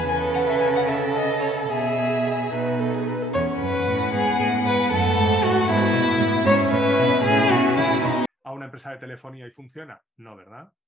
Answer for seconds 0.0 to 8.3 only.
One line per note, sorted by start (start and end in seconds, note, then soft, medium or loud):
0.08 1.66 C#3 medium
0.08 0.84 A4 medium
0.08 0.90 B4 medium
0.08 0.16 G#5 medium
0.34 0.40 F#5 medium
0.48 0.60 E5 medium
0.60 0.66 G#5 medium
0.76 0.81 F#5 medium
0.88 1.71 A4 soft
0.88 1.72 A4 medium
0.88 0.96 E5 medium
1.15 1.41 D#5 medium
1.41 1.49 C#5 medium
1.69 2.51 B2 soft
1.69 2.53 G#4 soft
1.69 2.47 G#4 soft
1.69 2.50 E5 medium
2.52 3.13 B2 soft
2.52 3.14 D#4 soft
2.52 2.81 B4 soft
2.80 2.96 A4 soft
2.94 3.10 G#4 soft
3.08 3.24 B4 medium
3.23 3.35 A4 soft
3.34 3.43 E2 medium
3.34 4.15 C#4 soft
3.34 3.42 C#5 medium
3.34 5.71 F#5 medium
3.61 3.70 F#2 medium
3.61 4.12 B4 medium
3.87 4.13 A2 soft
4.13 4.21 G#2 medium
4.13 4.92 B3 medium
4.13 4.39 G#4 medium
4.39 4.65 A2 medium
4.39 4.47 G#4 medium
4.65 4.73 G#2 medium
4.65 4.91 B4 medium
4.91 5.16 F#2 medium
4.91 5.70 A3 medium
4.91 5.45 A4 medium
5.17 5.42 G#2 medium
5.42 5.50 A2 medium
5.42 5.69 F#4 medium
5.69 5.93 G#2 medium
5.69 6.45 B3 medium
5.69 6.45 E4 medium
5.69 6.46 E5 medium
5.94 6.02 B2 medium
6.20 6.28 A2 medium
6.45 6.54 G#2 medium
6.45 7.22 C#4 medium
6.45 6.54 C#5 loud
6.45 7.22 E5 medium
6.72 6.80 A2 medium
6.72 7.23 B4 medium
6.98 7.23 B2 medium
7.23 7.50 A2 medium
7.23 8.03 C#4 medium
7.23 7.52 G#4 loud
7.23 8.05 E5 medium
7.50 7.59 B2 medium
7.50 7.76 F#4 medium
7.76 7.85 C#3 medium
7.76 8.02 E4 medium
8.03 8.13 B2 medium
8.03 8.26 B3 medium
8.03 8.26 D#4 medium
8.03 8.26 D#5 medium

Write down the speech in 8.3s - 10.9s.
a una empresa de telefonía y funciona. No, ¿verdad?